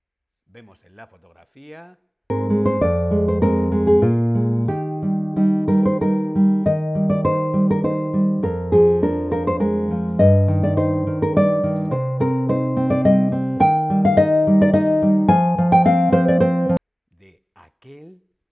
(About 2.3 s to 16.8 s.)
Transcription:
Already playing: G#2 G#3 C4 A#4
2.50 G#3
2.66 C5
2.81 F2 D5
3.11 G#3
3.28 C5
3.42 G#3 C4 A#4
3.72 G#3
3.87 G#4
4.02 A#2 F4
4.35 G#3
4.68 D#3 G4
5.02 G3
5.36 G3 D#4
5.68 G3 A#4
5.85 C5
6.01 G3 D#4 A#4
6.35 G3
6.66 D#3 D#5
6.95 G3
7.09 D5
7.25 D#4 C5
7.54 G3
7.71 A#4
7.84 D#4 C5
8.14 G3
8.43 F2 A#4
8.72 F3 G#4
9.02 D4 A#4
9.31 F3 A#4
9.47 C5
9.60 G#3 A#4
9.91 F3
10.19 G2 D#5
10.48 D#3
10.63 D5
10.77 D#4 C5
11.07 D#3
11.22 A#4
11.36 G3 D5
11.64 D#3
11.91 C3 C5
12.20 C4 A#4
12.49 D#4 C5
12.76 C4
12.90 D5
13.05 G3 D#5
13.32 C4
13.60 D#3 G5
13.90 G3
14.05 F5
14.17 D#4 D#5
14.47 G3
14.62 D5
14.73 D#4 D#5
15.02 G3
15.28 F3 G#5
15.58 F3
15.72 G5
15.85 C4 F5
16.12 F3 C5
16.28 D5
16.40 C4 C5
16.69 F3

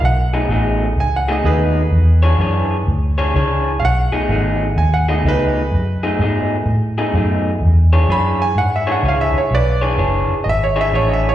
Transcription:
0.00 B1 F5
0.05 F#5
0.33 B2 A3 D#4 G#4
0.49 A1 B2 A3 D#4 G#4
0.96 C#2 G#5
1.16 F#5
1.28 B2 A3 D#4 G#4 D#5
1.44 D#2 B2 A3 D#4 G#4 B4
1.91 E2
2.23 E3 D4 G#4 C#5
2.39 F#2 E3 D4 G#4 C#5
2.87 D2
3.18 E3 D4 G#4 C#5
3.34 C#2 E3 D4 G#4 C#5
3.80 B1 F5
3.85 F#5
4.12 B2 A3 D#4 G#4
4.29 G#1 B2 A3 D#4 G#4
4.76 D#2 G#5
4.94 F#5
5.08 B2 A3 D#4 G#4 D#5
5.24 C#2 B2 A3 D#4 G#4
5.28 B4
5.72 F#2
6.03 B2 A3 D#4 G#4
6.19 G#2 B2 A3 D#4 G#4
6.66 A2
6.98 B2 A3 D#4 G#4
7.13 F#2 B2 A3 D#4 G#4
7.61 E2
7.93 E3 D4 G#4 C#5
8.09 F#2 E3 D4 G#4 C#5 B5
8.42 G#5
8.56 G#2 F#5
8.76 E5
8.87 E3 D4 G#4 C#5
8.92 F#5
9.03 C#2 E3 D4 G#4 C#5
9.08 F5
9.21 E5
9.34 muted fingered electric bass stroke
9.38 C#5
9.51 B1 B4
9.55 D5
9.81 E3 D4 G#4 C#5
9.97 F#1 E3 D4 G#4 C#5
10.28 muted fingered electric bass stroke
10.44 G#1 D#5
10.49 E5
10.64 C#5
10.76 E3 D4 G#4 C#5 D#5
10.81 E5
10.92 A1 E3 D4 G#4 C#5
11.09 D#5
11.13 E5
11.29 C#5

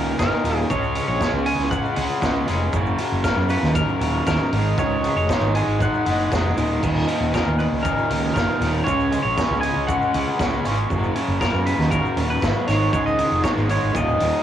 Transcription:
Already playing: C#2 D#2 A#2 D#3 A#4
0.19 F#1 D#2 A#2 D#3 A#4, kick, snare, shaker
0.44 D#1 D#2 A#2 D#3, snare, open hi-hat, shaker
0.70 C#2 C#3 G#3 C#4 C#5, kick, shaker
0.83 shaker
0.95 C#3 G#3 C#4, open hi-hat, shaker
1.08 A#1 C#5
1.21 C#3 G#3 C#4, kick, snare, shaker
1.33 C#2
1.46 C#3 G#3 C#4 G#5, open hi-hat, shaker
1.59 C#2, snare
1.71 C#3 G#3 C#4 F#5, kick, shaker
1.85 shaker
1.96 C#2 C#3 G#3 C#4, open hi-hat, shaker
2.21 C#2 C#3 G#3 C#4, kick, snare, shaker
2.47 F1 C#3 G#3 C#4, snare, open hi-hat, shaker
2.73 F#1 F#2 C#3 F#3, kick, shaker
2.86 shaker
2.99 F#2 C#3 F#3, open hi-hat, shaker
3.12 F#1
3.24 F#2 C#3 F#3 A#4, kick, snare, shaker
3.37 F#2
3.49 F#2 C#3 F#3 B4, open hi-hat, shaker
3.63 D#2, snare
3.74 F#2 C#3 F#3 A#4, kick, shaker
3.88 shaker
4.00 D#1 F#2 C#3 F#3, open hi-hat, shaker
4.27 D#2 F#2 C#3 F#3 A#4, kick, snare, shaker
4.52 G#1 G#2 D#3 G#3, open hi-hat
4.78 C#2 G#2 D#3 G#3 C#5, kick, shaker
5.03 G#2 D#3 G#3, open hi-hat, shaker
5.16 F1 C#5, shaker
5.29 G#2 D#3 G#3, kick, snare, shaker
5.41 G#1
5.54 G#2 D#3 G#3 G#5, open hi-hat, shaker
5.67 G#1, shaker
5.80 G#2 D#3 G#3 F#5, kick, shaker
5.94 shaker
6.06 F#1 G#2 D#3 G#3, open hi-hat, shaker
6.20 shaker
6.31 F1 G#2 D#3 G#3, kick, snare, shaker
6.45 shaker
6.56 D#1 G#2 D#3 G#3, open hi-hat, shaker
6.81 D#1 D#2 A#2 D#3, kick, crash, shaker
6.96 shaker
7.07 D#2 A#2 D#3, open hi-hat, shaker
7.20 D#1
7.32 D#2 A#2 D#3 A#4, kick, snare, shaker
7.46 D#2
7.58 D#2 A#2 D#3 B4, open hi-hat, shaker
7.72 C#2
7.83 D#2 A#2 D#3 A#4, kick, shaker
7.98 shaker
8.09 C#2 D#2 A#2 D#3, open hi-hat, shaker
8.34 F#1 D#2 A#2 D#3 A#4, kick, snare, shaker
8.60 D#1 D#2 A#2 D#3, snare, open hi-hat, shaker
8.84 C#2 C#3 G#3 C#4 C#5, kick, shaker
9.00 shaker
9.11 C#3 G#3 C#4, open hi-hat, shaker
9.23 A#1 C#5
9.37 C#3 G#3 C#4, kick, snare, shaker
9.50 C#2
9.61 C#3 G#3 C#4 G#5, open hi-hat, shaker
9.76 C#2
9.87 C#3 G#3 C#4 F#5, kick, shaker
10.02 shaker
10.14 C#2 C#3 G#3 C#4, open hi-hat, shaker
10.39 C#2 C#3 G#3 C#4, kick, snare, shaker
10.65 G#1 C#3 G#3 C#4, snare, open hi-hat, shaker
10.89 F#1 F#2 C#3 F#3, kick, shaker
11.03 shaker
11.15 F#2 C#3 F#3, open hi-hat, shaker
11.28 F#1
11.41 F#2 C#3 F#3 A#4, kick, snare, shaker
11.53 F#2
11.66 F#2 C#3 F#3 B4, open hi-hat, shaker
11.79 D#2, snare
11.91 F#2 C#3 F#3 A#4, kick, shaker
12.05 shaker
12.17 D#1 F#2 C#3 F#3, open hi-hat, shaker
12.30 B4
12.42 G#1 F#2 C#3 F#3, kick, snare, shaker
12.67 G#1 G#2 D#3 G#3 C#5, snare, open hi-hat, shaker
12.92 C#2 G#2 D#3 G#3 C#5, kick, shaker
13.06 D#5, shaker
13.18 G#2 D#3 G#3, open hi-hat, shaker
13.32 F1, shaker
13.43 G#2 D#3 G#3 C#5, kick, snare, shaker
13.57 G#1, shaker
13.69 G#2 D#3 G#3 C#5, open hi-hat, shaker
13.83 G#1, shaker
13.93 D#1 D#2 A#2 D#3 D#5, kick, shaker
14.08 shaker
14.18 D#1 D#2 A#2 D#3, open hi-hat, shaker
14.34 shaker

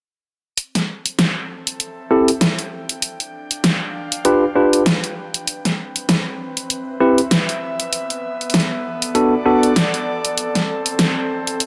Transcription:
0.57 C4, closed hi-hat
0.75 snare, closed hi-hat
0.91 A4
1.06 closed hi-hat
1.19 snare, closed hi-hat
1.67 E5 G5, closed hi-hat
1.80 closed hi-hat
2.11 C4 E4 G4 A4
2.28 closed hi-hat
2.41 snare, closed hi-hat
2.59 closed hi-hat
2.89 closed hi-hat
3.02 D4, closed hi-hat
3.20 closed hi-hat
3.39 F5
3.51 closed hi-hat
3.64 snare, closed hi-hat
3.80 B4
4.12 closed hi-hat
4.25 D4 F4 G4 B4, closed hi-hat
4.56 D4 F4 G4 B4
4.73 closed hi-hat
4.86 snare, closed hi-hat
5.04 closed hi-hat
5.34 closed hi-hat
5.47 C4, closed hi-hat
5.65 snare, closed hi-hat
5.96 closed hi-hat
6.09 snare, closed hi-hat
6.57 E5, closed hi-hat
6.70 closed hi-hat
7.00 C4 E4 G4 B4
7.18 closed hi-hat
7.31 snare, closed hi-hat
7.49 closed hi-hat
7.80 closed hi-hat
7.93 B3, closed hi-hat
8.10 closed hi-hat
8.41 closed hi-hat
8.50 closed hi-hat
8.54 snare, closed hi-hat
8.60 A4, closed hi-hat
9.00 D5, closed hi-hat
9.05 F#5
9.15 B3 D4 F#4 A4, closed hi-hat
9.46 B3 D4 F#4 A4
9.63 closed hi-hat
9.76 snare, closed hi-hat
9.94 closed hi-hat
10.25 closed hi-hat
10.38 C4, closed hi-hat
10.55 snare, closed hi-hat
10.86 closed hi-hat
10.99 snare, closed hi-hat
11.47 E5 G5, closed hi-hat
11.60 closed hi-hat

